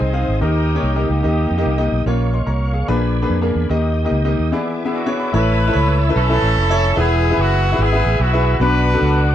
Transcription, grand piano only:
0.13 C4 D#4 G#4 F5
0.40 D#3 A#3 D#4 G4 D#5
0.75 A#3 D#4 G4 C#5
0.96 A#3 D#4 G4 D#5
1.23 A#3 D#4 G4 D#5
1.58 A#3 D#4 G4 D#5
1.78 A#3 D#4 G4 D#5
2.06 A#2 A#3 C#4 F4 C#5
2.33 D#5 C6
2.47 C#5 A#5
2.73 G#4 F5
2.88 A#2 A#3 D4 G#4 B4
3.22 A#3 D4 G#4 B4
3.41 A#3 D4 G#4 A#4
3.69 D#3 A#3 D#4 G4 D#5
4.05 A#3 D#4 G4 D#5
4.25 A#3 D#4 G4 D#5
4.52 E3 B3 E4 G#4 D5
4.85 B3 E4 G#4 E5
4.92 D5
5.06 B3 E4 G#4 C#5
5.20 B5
5.33 A2 E4 A4 C#5
5.67 E4 A4 C5
5.74 C#5
6.09 E4 A4 B4
6.30 E4 A4 B4
6.70 E4 A4 C#5
6.96 E3 E4 G#4 B4
7.31 E4 G#4 B4
7.72 E4 G#4 B4
7.92 E4 G#4 B4
8.33 E4 G#4 B4
8.60 B2 D4 F#4 B4
8.93 D4 F#4 A4

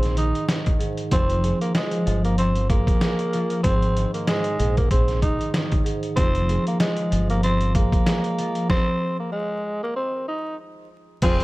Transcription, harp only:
Already playing: G#2 D#3
0.16 D#3
0.49 D#3
0.79 G#2
1.12 F3
1.43 G#3
1.76 F3
2.06 F3
2.38 F3
2.70 G#3
3.00 G#3
3.34 F3
3.64 G#2
3.96 D#3
4.27 G#2
4.59 G#2
4.91 G#2
5.22 D#3
5.55 D#3
5.84 G#2
6.18 F3
6.49 G#3
6.81 F3
7.11 F3
7.44 F3
7.76 G#3
8.06 G#3
8.39 F3
11.23 F3

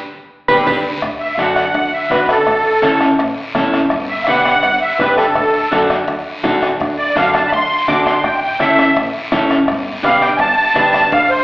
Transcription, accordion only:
1.20 E5
1.35 F5
1.39 F#5
1.93 E5
2.12 B4
2.30 A4
4.09 E5
4.23 F5
4.28 F#5
4.82 E5
4.99 B4
5.17 A4
6.98 D5
7.17 F5
7.33 A5
7.48 B5
7.52 C6
7.88 D6
8.05 C6
8.23 G5
8.41 G5
8.60 E5
10.04 F5
10.21 G5
10.37 G#5
10.41 A5
11.12 F5
11.30 C5

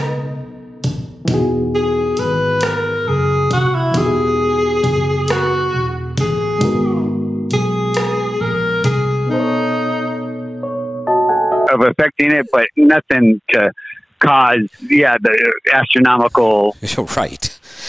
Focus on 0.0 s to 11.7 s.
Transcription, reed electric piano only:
Already playing: B2 B3 C#4 D#4 A4
1.25 E3 B3
1.29 D#4 F#4
1.34 G#4
3.91 E3 B3
3.96 D#4 F#4
4.00 G4
4.06 G#4
6.58 G#3 D#4
6.63 F#4 A#4
6.67 B3
9.25 B2 B3
9.29 D#4 A4
9.33 C5
9.40 C#5
10.63 C#5
11.07 F#4 D#5 A5
11.29 A4 F#5 G#5
11.52 F#4 D#5 E5

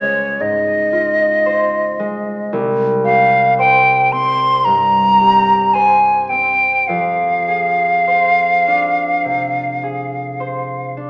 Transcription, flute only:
Already playing: C#5
0.41 D#5
3.05 F5
3.59 G5
4.12 C6
4.65 A#5
5.74 G#5
6.29 G5
6.88 F5

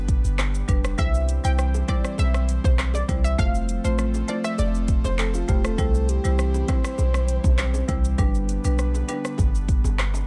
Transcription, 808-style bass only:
Already playing: G1
0.24 G1
0.69 F1
0.99 C2
1.44 C2
2.19 B1
2.64 B1
3.09 C2
3.39 F1
3.85 A1
4.59 F1
5.05 F1
5.49 E1
5.79 C2
6.25 C2
6.99 B1
7.44 B1
7.89 C2
8.19 G1
8.64 B1
9.39 G1
9.84 G1

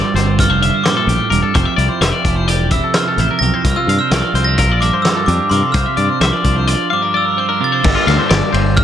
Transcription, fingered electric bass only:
0.14 G1
0.49 F1
1.07 A#1
1.31 E1
1.55 F1
1.78 C2
2.01 F1
2.25 F1
2.59 E1
3.18 A1
3.41 B1
3.64 C2
3.87 G2
4.11 C2
4.34 C2
4.70 A#1
5.28 F2
5.51 G2
5.74 C2
5.97 G2
6.20 C2
6.44 C2
7.85 G1
8.07 D2
8.31 G1
8.53 G1

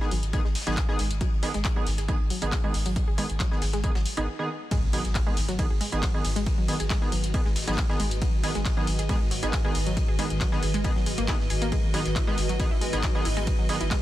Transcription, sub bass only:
0.11 G#1
0.23 G#1
0.45 G#1
0.67 G#1
0.99 G#1
1.11 G#1
1.32 G#1
1.54 G#1
1.87 G#1
1.98 G#1
2.20 G#1
2.42 G#1
2.74 G#1
2.86 G#1
3.08 G#1
3.30 G#1
3.62 G#1
3.73 G#1
3.95 G#1
4.17 G#1
4.83 G#1
5.05 G#1
5.37 G#1
5.48 G#1
5.70 G#1
5.92 G#1
6.24 G#1
6.36 G#1
6.58 G#1
6.80 G#1
7.12 G#1
7.24 G#1
7.46 G#1
7.68 G#1
8.00 G#1
8.11 G#1
8.33 G#1
8.55 G#1
8.87 G#1
8.99 G#1
9.21 G#1
9.43 G#1
9.75 G#1
9.86 G#1
10.08 G#1
10.30 G#1
10.62 G#1
10.74 G#1
10.96 G#1
11.18 G#1
11.50 G#1
11.62 G#1
11.84 G#1
12.05 G#1
12.38 G#1
12.49 G#1
12.71 G#1
12.93 G#1
13.25 G#1
13.37 G#1
13.59 G#1
13.81 G#1

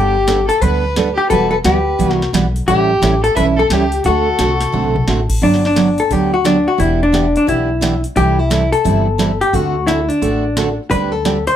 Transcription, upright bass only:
Already playing: G1
0.62 D2
1.31 E1
1.65 D2
1.99 C2
2.33 B1
2.68 A1
3.02 A1
3.37 B1
3.70 C#2
4.05 D2
4.39 C2
4.73 B1
5.08 A1
5.42 G1
6.11 D2
6.79 E1
7.48 B1
8.16 C2
8.85 G1
9.53 D2
10.22 A1
10.91 D2

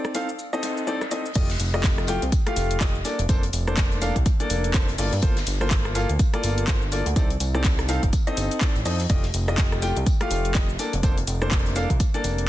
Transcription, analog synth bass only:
1.36 F1
1.60 F1
2.22 C2
2.56 F1
3.19 F1
3.29 F1
3.53 F1
4.16 C2
4.50 F1
4.98 G1
5.13 G2
5.23 G1
5.47 G1
6.09 D2
6.44 G1
7.06 D2
7.16 C2
7.40 C2
8.03 G1
8.37 G1
8.76 A1
8.85 F2
9.10 F1
9.34 F1
9.97 C2
10.31 F1
10.93 F1
11.03 F1
11.27 F1
11.90 C2
12.24 F1

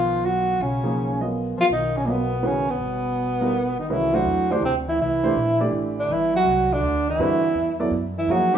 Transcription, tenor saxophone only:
Already playing: F4
0.26 F#4
0.62 C#4
1.60 F4
1.72 D#4
1.97 C#4
2.05 A#3
2.10 B3
2.47 C#4
2.70 B3
3.79 D#4
3.89 D#4 E4
4.15 F#4
4.52 D4
4.65 C4
4.89 E4
5.01 E4
6.00 D4
6.12 E4
6.36 F#4
6.73 D4
7.10 E4
8.19 E4
8.31 F#4

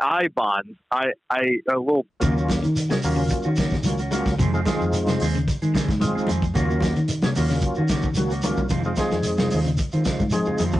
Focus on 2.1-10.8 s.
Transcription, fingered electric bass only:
2.22 D#2
2.65 D#3
3.04 D#2
3.46 D#3
3.86 C#2
4.26 C#2
4.40 F2
4.81 F2
5.21 D#2
5.62 D#3
5.89 G#2
6.17 muted fingered electric bass stroke
6.30 F2
6.56 D#2
6.97 D#3
7.37 D#2
7.78 D#3
8.18 C#2
8.58 C2
8.71 F2
9.13 F2
9.54 D#2
9.93 D#3
10.20 G#2
10.47 muted fingered electric bass stroke
10.60 F2

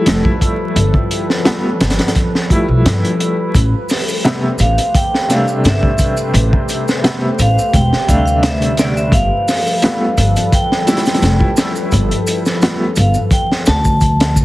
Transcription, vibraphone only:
4.61 F5
4.95 G5
5.31 F5
5.66 E5
7.41 F5
7.74 G5
8.10 F5
8.18 G5
8.26 F5
8.45 E5
8.79 D5
8.97 E5
9.13 F5
10.54 G5
12.99 F5
13.33 G5
13.68 A5

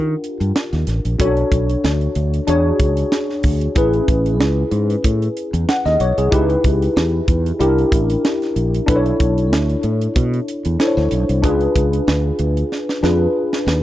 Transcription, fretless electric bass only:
Already playing: D#3
0.40 G2
0.73 D#2
0.87 A1
1.05 A#1
1.20 B1
1.52 B1
1.84 D2
2.16 D2
2.48 E2
2.79 C#2
3.44 D2
3.76 A1
4.08 A1
4.39 C#2
4.71 G#2
5.04 A2
5.53 E2
5.85 D#2
6.00 B1
6.17 C2
6.32 C#2
6.64 C#2
6.96 E2
7.28 E2
7.60 C2
7.92 A1
8.56 A#1
8.88 B1
9.20 B1
9.52 D2
9.83 A2
10.16 B2
10.65 E2
10.97 D2
11.12 B1
11.29 C2
11.43 C#2
11.76 C#2
12.07 D2
12.39 D2
13.03 F2
13.66 D#2

